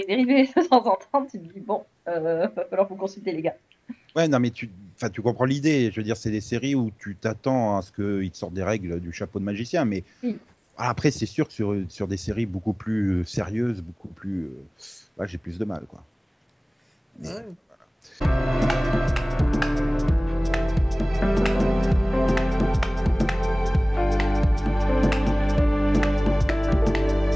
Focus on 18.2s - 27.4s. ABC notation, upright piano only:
X:1
M:4/4
L:1/16
Q:"Swing 16ths" 1/4=131
K:Flyd
V:1 name="Upright piano"
C,4- C, z4 z D,4- D, z | E,4- E, z4 z G, B, C4- | C z C4- C z8 z | z2 F4- F z3 C4- C z |
D4- D z3 E G A4- A z |]